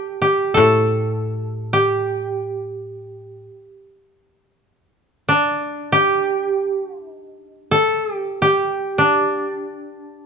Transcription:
koto
Already playing: G4 A4
0.22 G4
0.54 A2 A4
1.73 G4
5.29 D4
5.92 G4
6.90 F4
7.01 E4
7.13 D#4
7.71 A4
8.13 G4
8.42 G4
8.98 D4

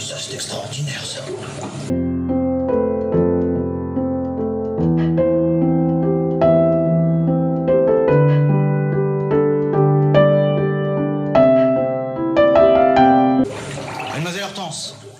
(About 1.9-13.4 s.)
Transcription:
felt piano
Already playing: F2 C5
1.90 C3
2.29 C4
2.68 A3 B4
3.12 F2 A4
3.56 C3
3.96 C4
4.37 A3
4.78 E2
5.17 E3 C5
5.61 C4
6.03 G4
6.41 E2 E5
6.86 E3
7.27 C4
7.68 G4 C5
7.87 A4
8.08 D3 B4
8.49 G3
8.92 G4
9.31 D4 A4
9.73 D3 G4
10.14 G3 D5
10.57 G4
10.97 D4
11.35 C3 E5
11.76 C4
12.16 E4
12.37 D5
12.55 G4 E5
12.75 F5
12.96 C3 G5
13.38 C4

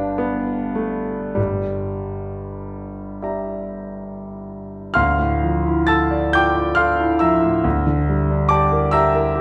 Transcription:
grand piano
Already playing: G1 D4 G4 B4 F5 A5
0.18 B3
0.75 A3
1.35 G1 G3
3.22 G4 D5 E5 A#5
4.94 D2 F5 C6 F6
5.18 A2
5.43 F3
5.67 E4
5.87 A4 A5 E6 A6
6.11 D5
6.33 F4 G5 D6 G6
6.56 D5
6.75 A4 F5 C6 F6
7.01 E4
7.19 F3 E5 A#5 E6
7.44 A2
7.64 D2
7.87 D3
8.09 G3
8.31 D4
8.49 G4 D5 A5 D6
8.72 A#4
8.91 G4 E5 A#5 E6
9.14 A#4
9.36 G4

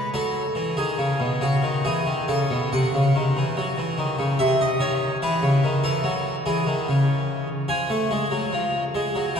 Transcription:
harpsichord
0.14 F#3 A4
0.55 E3
0.77 D#3 G#4
0.98 C#3
1.20 B2
1.41 C#3 F#4
1.63 D#3
1.85 E3 G#4
2.06 D#3
2.28 C#3 A4
2.50 B2
2.73 C3 F#5
2.95 C#3
3.15 D#3
3.37 E3
3.57 F#3
3.78 E3
3.98 D#3
4.19 C#3
4.39 C3 E5
4.61 D#5
4.80 D#3 C#5
5.22 E3 B4
5.43 C#3
5.64 D#3
5.84 E3 A4
6.04 F#3
6.46 E3 G#4
6.67 D#3
6.88 C#3
7.68 F3 G#5
7.90 A3
8.11 G#3
8.31 F#3
8.53 F3
8.95 G#3
9.15 F#3
9.36 E3 G5

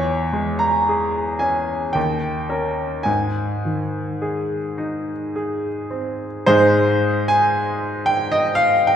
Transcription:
grand piano
Already playing: E2 C#5
0.33 G#3
0.59 A#5
0.89 G#4
1.39 C#4 G#5
1.93 D#2 G5
2.49 C#4 A#4
3.03 G#2 G#5
3.65 D#3
4.22 G#4
4.78 D#4
5.36 G#4
5.91 C4
6.46 G#2 G#3 D#4 G#4 C5
7.28 G#5
8.06 G5
8.32 D#5
8.55 F5
8.87 G5

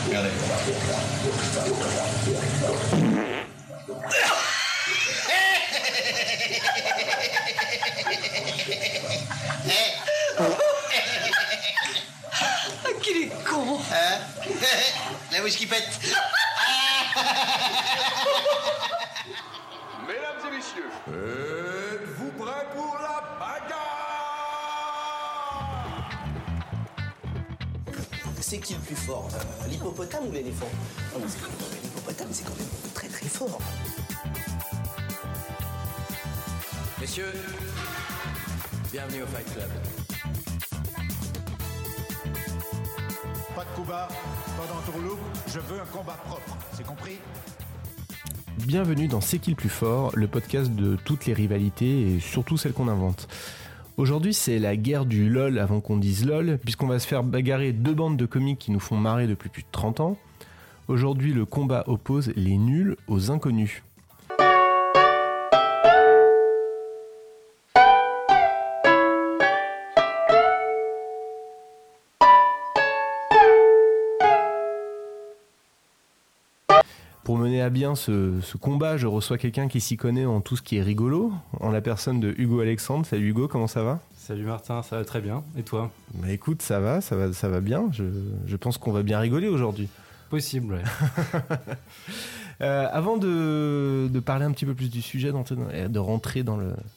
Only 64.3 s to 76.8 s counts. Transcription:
resonator guitar played with a steel bar
64.39 F#4 D5
64.50 C#5
64.95 F#4 D5
65.52 G4 E5
65.84 A4 F#5
67.76 B4 G5
68.29 G4 E5
68.84 E4 C#5
69.40 G4 C#5
69.51 D5
69.97 G4 E5
70.29 A4 F#5
72.21 D5 B5
72.76 C#5 A5
73.31 A4 F#5
74.20 G#4 E5
76.69 G4 E5

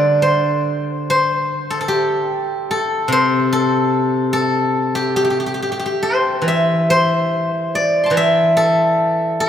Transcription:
guzheng
Already playing: D3 G3 A4 C5 D5
0.22 C5
1.10 C5
1.70 A4
1.81 A4
1.88 G4
2.71 A4
3.08 C3
3.12 C5
3.53 A4
4.33 A4
4.95 G4
5.16 G4
5.25 G4
5.30 G4
5.40 G4
5.46 G4
5.54 G4
5.62 G4
5.72 G4
5.79 G4
5.86 G4
6.03 C5
6.42 E3
6.48 E5
6.90 C5
7.75 D5
8.04 A5 C6
8.10 E3 G5
8.17 E5
8.57 A4
9.40 C5

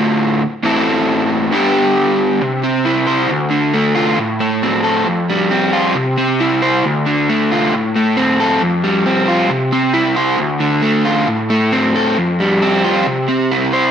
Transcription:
overdriven electric guitar
Already playing: D2 A2 D3 A3 F4
0.63 A2 E3 A3 C4 E4 A4
1.52 G2 D3 G3 B3 D4 G4
2.41 C3
2.63 C4
2.85 E4
3.07 C5
3.29 D2
3.50 D3
3.74 A3
3.96 F4
4.18 A2
4.40 A3
4.62 C4
4.83 A4
5.06 F2
5.29 G3
5.51 C4
5.73 F4
5.95 C3
6.18 C4
6.40 E4
6.62 C5
6.85 D2
7.06 D3
7.29 A3
7.52 F4
7.73 A2
7.96 A3
8.17 C4
8.40 A4
8.61 F2
8.84 G3
9.06 C4
9.28 F4
9.50 C3
9.72 C4
9.94 E4
10.16 C5
10.38 D2
10.60 D3
10.82 A3
11.05 F4
11.28 A2
11.50 A3
11.72 C4
11.96 A4
12.18 F2
12.40 G3
12.62 C4
12.84 F4
13.07 C3
13.29 C4
13.52 E4
13.73 C5

